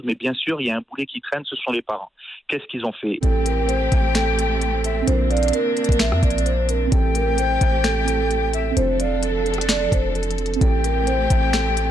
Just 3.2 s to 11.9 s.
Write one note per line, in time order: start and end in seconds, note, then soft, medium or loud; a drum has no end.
3.20 3.89 A1 loud
3.20 5.06 A3 medium
3.20 5.01 C4 medium
3.20 10.57 C4 medium
3.20 5.03 E4 medium
3.20 5.06 G4 medium
3.20 3.43 A4 loud
3.20 4.81 G5 loud
3.20 kick loud
3.20 closed hi-hat medium
3.25 5.05 G4 medium
3.25 5.06 A4 medium
3.46 3.66 A#4 medium
3.46 closed hi-hat medium
3.68 4.12 C5 medium
3.68 closed hi-hat medium
3.92 5.03 A1 loud
3.92 kick medium
3.92 closed hi-hat medium
4.15 5.04 A4 medium
4.15 finger snap loud
4.15 snare loud
4.15 closed hi-hat medium
4.39 closed hi-hat medium
4.62 closed hi-hat medium
4.84 5.06 E5 medium
4.84 closed hi-hat medium
5.02 6.86 C4 medium
5.02 6.87 D4 medium
5.07 5.52 A#1 loud
5.07 6.90 A#3 medium
5.07 6.90 D4 medium
5.07 6.89 F4 medium
5.07 5.27 C5 loud
5.07 closed hi-hat medium
5.13 6.91 A#4 medium
5.31 5.50 D5 medium
5.31 5.52 F5 medium
5.31 closed hi-hat soft
5.37 closed hi-hat medium
5.43 closed hi-hat medium
5.48 closed hi-hat medium
5.53 5.97 A#4 loud
5.53 closed hi-hat medium
5.77 closed hi-hat medium
5.84 closed hi-hat medium
5.89 6.14 A#1 loud
5.89 kick medium
5.89 closed hi-hat medium
5.99 6.20 E5 medium
5.99 finger snap loud
5.99 snare loud
5.99 closed hi-hat medium
6.12 6.22 F2 loud
6.12 cross-stick loud
6.23 6.89 A#1 loud
6.23 6.43 D5 medium
6.23 kick loud
6.23 closed hi-hat soft
6.31 closed hi-hat medium
6.38 closed hi-hat medium
6.46 6.66 C5 medium
6.46 closed hi-hat medium
6.69 6.89 A#4 medium
6.69 closed hi-hat medium
6.87 8.02 C4 medium
6.87 8.04 E4 medium
6.92 7.59 A1 loud
6.92 8.75 A3 medium
6.92 8.75 G4 medium
6.92 8.06 G4 medium
6.92 7.12 A4 loud
6.92 8.50 G5 loud
6.92 kick loud
6.92 closed hi-hat medium
6.97 8.08 A4 medium
7.15 7.35 A#4 medium
7.15 closed hi-hat medium
7.38 7.82 C5 medium
7.38 closed hi-hat medium
7.61 8.73 A1 loud
7.61 kick medium
7.61 closed hi-hat medium
7.84 8.73 A4 loud
7.84 finger snap loud
7.84 snare loud
7.84 closed hi-hat medium
8.05 8.70 C4 medium
8.05 8.76 E4 soft
8.05 8.77 G4 soft
8.05 closed hi-hat medium
8.10 8.78 A4 medium
8.31 closed hi-hat medium
8.54 8.76 E5 medium
8.54 closed hi-hat medium
8.71 10.55 C4 medium
8.71 10.57 D4 medium
8.76 9.88 F1 loud
8.76 10.59 F3 medium
8.76 10.59 D4 medium
8.76 10.59 F4 medium
8.76 10.59 A4 medium
8.76 8.96 C5 loud
8.76 closed hi-hat medium
8.82 10.60 A4 medium
9.00 9.20 D5 medium
9.00 9.22 F5 medium
9.00 closed hi-hat medium
9.23 9.67 A4 medium
9.23 closed hi-hat medium
9.46 closed hi-hat soft
9.54 closed hi-hat medium
9.58 cross-stick medium
9.58 closed hi-hat medium
9.69 9.89 D5 medium
9.69 finger snap loud
9.69 snare loud
9.69 closed hi-hat medium
9.92 10.59 F1 loud
9.92 10.12 C5 medium
9.92 kick loud
9.92 closed hi-hat medium
10.15 10.59 A4 medium
10.15 closed hi-hat medium
10.23 closed hi-hat medium
10.31 closed hi-hat medium
10.38 closed hi-hat medium
10.46 closed hi-hat medium
10.54 11.91 C4 medium
10.54 closed hi-hat medium
10.60 11.28 A1 loud
10.60 11.91 A3 medium
10.60 11.91 C4 medium
10.60 11.91 E4 medium
10.60 11.91 G4 medium
10.60 10.81 A4 loud
10.60 11.91 G5 loud
10.60 kick loud
10.60 closed hi-hat medium
10.67 11.91 A4 medium
10.84 11.04 A#4 medium
10.84 closed hi-hat medium
11.07 11.50 C5 medium
11.07 closed hi-hat medium
11.30 11.91 A1 loud
11.30 kick medium
11.30 closed hi-hat medium
11.53 11.91 A4 medium
11.53 finger snap loud
11.53 snare loud
11.53 closed hi-hat medium
11.77 closed hi-hat medium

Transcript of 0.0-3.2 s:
Mais bien sûr, il y a un boulet qui traîne, ce sont les parents. Qu'est-ce qu'ils ont fait?